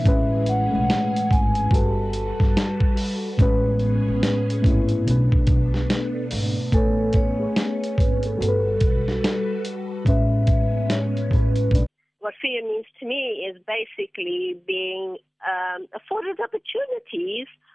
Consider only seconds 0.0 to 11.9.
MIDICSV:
0, 0, Header, 1, 7, 480
1, 0, Start_track
1, 0, Key_signature, 3, "major"
1, 0, Tempo, 833333
1, 33, Time_signature, 4, 2, 24, 8
1, 6838, End_track
2, 0, Start_track
2, 0, Title_t, "Vibraphone"
2, 0, Program_c, 0, 11
2, 0, Note_on_c, 0, 76, 91
2, 257, Note_off_c, 0, 76, 0
2, 282, Note_on_c, 0, 78, 95
2, 760, Note_on_c, 0, 80, 100
2, 772, Note_off_c, 0, 78, 0
2, 999, Note_on_c, 0, 81, 93
2, 1004, Note_off_c, 0, 80, 0
2, 1693, Note_off_c, 0, 81, 0
2, 3881, Note_on_c, 0, 69, 101
2, 4124, Note_on_c, 0, 73, 104
2, 4125, Note_off_c, 0, 69, 0
2, 4608, Note_on_c, 0, 71, 80
2, 4613, Note_off_c, 0, 73, 0
2, 4755, Note_off_c, 0, 71, 0
2, 4756, Note_on_c, 0, 69, 75
2, 5537, Note_off_c, 0, 69, 0
2, 5809, Note_on_c, 0, 76, 105
2, 6286, Note_on_c, 0, 73, 86
2, 6296, Note_off_c, 0, 76, 0
2, 6525, Note_on_c, 0, 71, 81
2, 6527, Note_off_c, 0, 73, 0
2, 6766, Note_off_c, 0, 71, 0
2, 6768, Note_on_c, 0, 74, 78
2, 6838, Note_off_c, 0, 74, 0
2, 6838, End_track
3, 0, Start_track
3, 0, Title_t, "String machine"
3, 0, Program_c, 1, 50
3, 0, Note_on_c, 1, 52, 74
3, 35, Note_on_c, 1, 61, 91
3, 35, Note_on_c, 1, 68, 86
3, 971, Note_off_c, 1, 52, 0
3, 985, Note_off_c, 1, 61, 0
3, 985, Note_off_c, 1, 68, 0
3, 991, Note_on_c, 1, 66, 81
3, 992, Note_on_c, 1, 55, 85
3, 992, Note_on_c, 1, 69, 74
3, 993, Note_on_c, 1, 71, 85
3, 1942, Note_off_c, 1, 66, 0
3, 1943, Note_off_c, 1, 55, 0
3, 1943, Note_off_c, 1, 69, 0
3, 1944, Note_off_c, 1, 71, 0
3, 1952, Note_on_c, 1, 59, 81
3, 1952, Note_on_c, 1, 61, 99
3, 1952, Note_on_c, 1, 68, 88
3, 2903, Note_off_c, 1, 59, 0
3, 2903, Note_off_c, 1, 61, 0
3, 2903, Note_off_c, 1, 68, 0
3, 2913, Note_on_c, 1, 57, 74
3, 2913, Note_on_c, 1, 59, 70
3, 2916, Note_on_c, 1, 62, 83
3, 3864, Note_off_c, 1, 57, 0
3, 3864, Note_off_c, 1, 59, 0
3, 3865, Note_off_c, 1, 62, 0
3, 3874, Note_on_c, 1, 59, 85
3, 3875, Note_on_c, 1, 57, 71
3, 3876, Note_on_c, 1, 61, 97
3, 4824, Note_off_c, 1, 57, 0
3, 4824, Note_off_c, 1, 59, 0
3, 4825, Note_off_c, 1, 61, 0
3, 4828, Note_on_c, 1, 69, 76
3, 4830, Note_on_c, 1, 66, 74
3, 4831, Note_on_c, 1, 55, 79
3, 4831, Note_on_c, 1, 71, 86
3, 5781, Note_off_c, 1, 69, 0
3, 5782, Note_off_c, 1, 55, 0
3, 5782, Note_off_c, 1, 66, 0
3, 5782, Note_off_c, 1, 71, 0
3, 5789, Note_on_c, 1, 61, 95
3, 5792, Note_on_c, 1, 56, 83
3, 5792, Note_on_c, 1, 59, 77
3, 6741, Note_off_c, 1, 59, 0
3, 6742, Note_off_c, 1, 61, 0
3, 6743, Note_off_c, 1, 56, 0
3, 6748, Note_on_c, 1, 54, 80
3, 6748, Note_on_c, 1, 59, 67
3, 6750, Note_on_c, 1, 62, 80
3, 6838, Note_off_c, 1, 54, 0
3, 6838, Note_off_c, 1, 59, 0
3, 6838, Note_off_c, 1, 62, 0
3, 6838, End_track
4, 0, Start_track
4, 0, Title_t, "Synth keys"
4, 0, Program_c, 2, 88
4, 0, Control_c, 2, 64, 127
4, 20, Note_on_c, 2, 45, 92
4, 30, Note_on_c, 2, 56, 84
4, 40, Control_c, 2, 64, 0
4, 40, Note_on_c, 2, 61, 85
4, 47, Note_on_c, 2, 71, 113
4, 127, Control_c, 2, 64, 127
4, 309, Note_off_c, 2, 45, 0
4, 314, Note_off_c, 2, 56, 0
4, 319, Note_off_c, 2, 61, 0
4, 322, Note_off_c, 2, 71, 0
4, 405, Note_on_c, 2, 57, 69
4, 414, Note_on_c, 2, 56, 77
4, 423, Note_on_c, 2, 61, 68
4, 432, Note_on_c, 2, 71, 83
4, 982, Note_on_c, 2, 55, 80
4, 984, Note_off_c, 2, 57, 0
4, 989, Note_off_c, 2, 56, 0
4, 991, Note_on_c, 2, 66, 76
4, 993, Note_off_c, 2, 61, 0
4, 998, Note_off_c, 2, 71, 0
4, 1001, Note_on_c, 2, 69, 81
4, 1002, Control_c, 2, 64, 0
4, 1010, Note_on_c, 2, 71, 80
4, 1108, Control_c, 2, 64, 127
4, 1768, Note_off_c, 2, 55, 0
4, 1772, Note_off_c, 2, 66, 0
4, 1777, Note_off_c, 2, 69, 0
4, 1782, Note_off_c, 2, 71, 0
4, 1943, Note_on_c, 2, 45, 96
4, 1953, Note_on_c, 2, 56, 85
4, 1960, Control_c, 2, 64, 0
4, 1961, Note_on_c, 2, 61, 91
4, 1970, Note_on_c, 2, 71, 114
4, 2044, Control_c, 2, 64, 127
4, 2513, Note_off_c, 2, 45, 0
4, 2517, Note_off_c, 2, 56, 0
4, 2522, Note_off_c, 2, 61, 0
4, 2526, Note_off_c, 2, 71, 0
4, 2659, Note_on_c, 2, 57, 79
4, 2667, Note_on_c, 2, 56, 68
4, 2678, Note_on_c, 2, 61, 73
4, 2686, Note_on_c, 2, 64, 87
4, 2906, Note_off_c, 2, 57, 0
4, 2910, Note_off_c, 2, 56, 0
4, 2912, Note_on_c, 2, 47, 79
4, 2915, Note_off_c, 2, 61, 0
4, 2920, Note_off_c, 2, 64, 0
4, 2921, Control_c, 2, 64, 0
4, 2921, Note_on_c, 2, 57, 60
4, 2931, Note_on_c, 2, 61, 53
4, 2940, Note_on_c, 2, 71, 84
4, 2968, Note_on_c, 2, 62, 68
4, 2969, Note_off_c, 2, 61, 0
4, 3033, Control_c, 2, 64, 127
4, 3693, Note_off_c, 2, 47, 0
4, 3697, Note_off_c, 2, 57, 0
4, 3707, Note_off_c, 2, 71, 0
4, 3721, Note_off_c, 2, 62, 0
4, 3874, Note_on_c, 2, 57, 100
4, 3881, Control_c, 2, 64, 0
4, 3884, Note_on_c, 2, 80, 84
4, 3892, Note_on_c, 2, 71, 87
4, 3900, Note_on_c, 2, 73, 96
4, 3984, Control_c, 2, 64, 127
4, 4156, Note_off_c, 2, 57, 0
4, 4161, Note_off_c, 2, 80, 0
4, 4165, Note_off_c, 2, 71, 0
4, 4169, Note_off_c, 2, 73, 0
4, 4252, Note_on_c, 2, 57, 70
4, 4260, Note_on_c, 2, 68, 61
4, 4268, Note_on_c, 2, 71, 61
4, 4278, Note_on_c, 2, 73, 70
4, 4821, Note_on_c, 2, 55, 71
4, 4828, Note_off_c, 2, 57, 0
4, 4829, Note_on_c, 2, 66, 71
4, 4832, Note_off_c, 2, 68, 0
4, 4836, Note_off_c, 2, 71, 0
4, 4839, Note_on_c, 2, 69, 67
4, 4840, Control_c, 2, 64, 0
4, 4841, Note_off_c, 2, 73, 0
4, 4847, Note_on_c, 2, 70, 64
4, 4885, Note_on_c, 2, 71, 84
4, 4887, Note_off_c, 2, 70, 0
4, 4945, Control_c, 2, 64, 127
4, 5607, Note_off_c, 2, 55, 0
4, 5611, Note_off_c, 2, 66, 0
4, 5616, Note_off_c, 2, 69, 0
4, 5639, Note_off_c, 2, 71, 0
4, 5786, Note_on_c, 2, 45, 99
4, 5795, Note_on_c, 2, 56, 86
4, 5800, Control_c, 2, 64, 0
4, 5805, Note_on_c, 2, 61, 85
4, 5812, Note_on_c, 2, 71, 101
4, 5888, Control_c, 2, 64, 127
4, 6354, Note_off_c, 2, 45, 0
4, 6358, Note_off_c, 2, 56, 0
4, 6363, Note_off_c, 2, 61, 0
4, 6367, Note_off_c, 2, 71, 0
4, 6508, Note_on_c, 2, 45, 86
4, 6517, Note_on_c, 2, 56, 75
4, 6526, Note_on_c, 2, 61, 70
4, 6534, Note_on_c, 2, 71, 88
4, 6741, Note_on_c, 2, 47, 79
4, 6751, Note_off_c, 2, 45, 0
4, 6751, Note_on_c, 2, 57, 70
4, 6755, Note_off_c, 2, 56, 0
4, 6759, Note_off_c, 2, 61, 0
4, 6759, Note_on_c, 2, 62, 66
4, 6760, Control_c, 2, 64, 0
4, 6762, Note_off_c, 2, 71, 0
4, 6769, Note_on_c, 2, 71, 83
4, 6838, Note_off_c, 2, 47, 0
4, 6838, Note_off_c, 2, 57, 0
4, 6838, Note_off_c, 2, 62, 0
4, 6838, Note_off_c, 2, 71, 0
4, 6838, End_track
5, 0, Start_track
5, 0, Title_t, "Upright bass"
5, 0, Program_c, 3, 32
5, 35, Note_on_c, 3, 33, 105
5, 369, Note_off_c, 3, 33, 0
5, 429, Note_on_c, 3, 35, 82
5, 504, Note_off_c, 3, 35, 0
5, 757, Note_on_c, 3, 32, 93
5, 961, Note_off_c, 3, 32, 0
5, 987, Note_on_c, 3, 31, 95
5, 1324, Note_off_c, 3, 31, 0
5, 1384, Note_on_c, 3, 31, 84
5, 1461, Note_off_c, 3, 31, 0
5, 1955, Note_on_c, 3, 33, 107
5, 2289, Note_off_c, 3, 33, 0
5, 2349, Note_on_c, 3, 33, 78
5, 2424, Note_off_c, 3, 33, 0
5, 2676, Note_on_c, 3, 32, 92
5, 2881, Note_off_c, 3, 32, 0
5, 2921, Note_on_c, 3, 35, 94
5, 3046, Note_off_c, 3, 35, 0
5, 3157, Note_on_c, 3, 35, 93
5, 3361, Note_off_c, 3, 35, 0
5, 3643, Note_on_c, 3, 32, 92
5, 3767, Note_off_c, 3, 32, 0
5, 3876, Note_on_c, 3, 33, 94
5, 4287, Note_off_c, 3, 33, 0
5, 4600, Note_on_c, 3, 32, 87
5, 4803, Note_off_c, 3, 32, 0
5, 4841, Note_on_c, 3, 31, 95
5, 5044, Note_off_c, 3, 31, 0
5, 5079, Note_on_c, 3, 35, 78
5, 5282, Note_off_c, 3, 35, 0
5, 5797, Note_on_c, 3, 33, 94
5, 6207, Note_off_c, 3, 33, 0
5, 6518, Note_on_c, 3, 33, 87
5, 6722, Note_off_c, 3, 33, 0
5, 6749, Note_on_c, 3, 35, 90
5, 6838, Note_off_c, 3, 35, 0
5, 6838, End_track
6, 0, Start_track
6, 0, Title_t, "Muted upright bass strokes"
6, 3069, Note_on_c, 9, 29, 47
6, 3127, Note_off_c, 9, 29, 0
6, 6838, End_track
7, 0, Start_track
7, 0, Title_t, "Drums"
7, 32, Note_on_c, 9, 36, 121
7, 35, Note_on_c, 9, 42, 69
7, 90, Note_off_c, 9, 36, 0
7, 92, Note_off_c, 9, 42, 0
7, 266, Note_on_c, 9, 42, 49
7, 324, Note_off_c, 9, 42, 0
7, 517, Note_on_c, 9, 38, 123
7, 523, Note_on_c, 9, 42, 89
7, 575, Note_off_c, 9, 38, 0
7, 580, Note_off_c, 9, 42, 0
7, 670, Note_on_c, 9, 42, 48
7, 728, Note_off_c, 9, 42, 0
7, 753, Note_on_c, 9, 36, 100
7, 764, Note_on_c, 9, 42, 61
7, 810, Note_off_c, 9, 36, 0
7, 822, Note_off_c, 9, 42, 0
7, 894, Note_on_c, 9, 42, 46
7, 951, Note_off_c, 9, 42, 0
7, 984, Note_on_c, 9, 36, 98
7, 1003, Note_on_c, 9, 42, 85
7, 1041, Note_off_c, 9, 36, 0
7, 1061, Note_off_c, 9, 42, 0
7, 1229, Note_on_c, 9, 42, 64
7, 1286, Note_off_c, 9, 42, 0
7, 1382, Note_on_c, 9, 36, 91
7, 1386, Note_on_c, 9, 38, 39
7, 1439, Note_off_c, 9, 36, 0
7, 1444, Note_off_c, 9, 38, 0
7, 1480, Note_on_c, 9, 38, 109
7, 1482, Note_on_c, 9, 42, 80
7, 1537, Note_off_c, 9, 38, 0
7, 1539, Note_off_c, 9, 42, 0
7, 1615, Note_on_c, 9, 36, 88
7, 1672, Note_off_c, 9, 36, 0
7, 1711, Note_on_c, 9, 46, 48
7, 1769, Note_off_c, 9, 46, 0
7, 1952, Note_on_c, 9, 36, 110
7, 1954, Note_on_c, 9, 42, 65
7, 2009, Note_off_c, 9, 36, 0
7, 2012, Note_off_c, 9, 42, 0
7, 2185, Note_on_c, 9, 42, 50
7, 2242, Note_off_c, 9, 42, 0
7, 2436, Note_on_c, 9, 38, 117
7, 2441, Note_on_c, 9, 42, 81
7, 2493, Note_off_c, 9, 38, 0
7, 2499, Note_off_c, 9, 42, 0
7, 2592, Note_on_c, 9, 42, 47
7, 2649, Note_off_c, 9, 42, 0
7, 2673, Note_on_c, 9, 36, 90
7, 2683, Note_on_c, 9, 42, 56
7, 2730, Note_off_c, 9, 36, 0
7, 2741, Note_off_c, 9, 42, 0
7, 2814, Note_on_c, 9, 42, 44
7, 2871, Note_off_c, 9, 42, 0
7, 2924, Note_on_c, 9, 42, 78
7, 2981, Note_off_c, 9, 42, 0
7, 3066, Note_on_c, 9, 36, 85
7, 3123, Note_off_c, 9, 36, 0
7, 3149, Note_on_c, 9, 42, 70
7, 3153, Note_on_c, 9, 36, 94
7, 3207, Note_off_c, 9, 42, 0
7, 3211, Note_off_c, 9, 36, 0
7, 3307, Note_on_c, 9, 38, 37
7, 3365, Note_off_c, 9, 38, 0
7, 3399, Note_on_c, 9, 38, 121
7, 3400, Note_on_c, 9, 42, 74
7, 3456, Note_off_c, 9, 38, 0
7, 3458, Note_off_c, 9, 42, 0
7, 3634, Note_on_c, 9, 46, 50
7, 3691, Note_off_c, 9, 46, 0
7, 3873, Note_on_c, 9, 36, 112
7, 3876, Note_on_c, 9, 42, 65
7, 3931, Note_off_c, 9, 36, 0
7, 3934, Note_off_c, 9, 42, 0
7, 4106, Note_on_c, 9, 42, 50
7, 4114, Note_on_c, 9, 36, 76
7, 4164, Note_off_c, 9, 42, 0
7, 4171, Note_off_c, 9, 36, 0
7, 4357, Note_on_c, 9, 38, 127
7, 4363, Note_on_c, 9, 42, 81
7, 4415, Note_off_c, 9, 38, 0
7, 4420, Note_off_c, 9, 42, 0
7, 4513, Note_on_c, 9, 42, 43
7, 4571, Note_off_c, 9, 42, 0
7, 4596, Note_on_c, 9, 36, 91
7, 4609, Note_on_c, 9, 42, 61
7, 4653, Note_off_c, 9, 36, 0
7, 4667, Note_off_c, 9, 42, 0
7, 4739, Note_on_c, 9, 42, 44
7, 4796, Note_off_c, 9, 42, 0
7, 4850, Note_on_c, 9, 42, 76
7, 4908, Note_off_c, 9, 42, 0
7, 5071, Note_on_c, 9, 42, 62
7, 5075, Note_on_c, 9, 36, 90
7, 5129, Note_off_c, 9, 42, 0
7, 5132, Note_off_c, 9, 36, 0
7, 5230, Note_on_c, 9, 38, 36
7, 5288, Note_off_c, 9, 38, 0
7, 5324, Note_on_c, 9, 38, 114
7, 5326, Note_on_c, 9, 42, 76
7, 5381, Note_off_c, 9, 38, 0
7, 5383, Note_off_c, 9, 42, 0
7, 5556, Note_on_c, 9, 42, 65
7, 5614, Note_off_c, 9, 42, 0
7, 5794, Note_on_c, 9, 36, 103
7, 5798, Note_on_c, 9, 42, 63
7, 5851, Note_off_c, 9, 36, 0
7, 5856, Note_off_c, 9, 42, 0
7, 6031, Note_on_c, 9, 42, 54
7, 6034, Note_on_c, 9, 36, 84
7, 6089, Note_off_c, 9, 42, 0
7, 6092, Note_off_c, 9, 36, 0
7, 6278, Note_on_c, 9, 38, 108
7, 6284, Note_on_c, 9, 42, 83
7, 6336, Note_off_c, 9, 38, 0
7, 6342, Note_off_c, 9, 42, 0
7, 6434, Note_on_c, 9, 42, 48
7, 6491, Note_off_c, 9, 42, 0
7, 6515, Note_on_c, 9, 36, 89
7, 6527, Note_on_c, 9, 42, 59
7, 6572, Note_off_c, 9, 36, 0
7, 6585, Note_off_c, 9, 42, 0
7, 6656, Note_on_c, 9, 42, 41
7, 6714, Note_off_c, 9, 42, 0
7, 6746, Note_on_c, 9, 36, 86
7, 6767, Note_on_c, 9, 42, 74
7, 6804, Note_off_c, 9, 36, 0
7, 6825, Note_off_c, 9, 42, 0
7, 6838, End_track
0, 0, End_of_file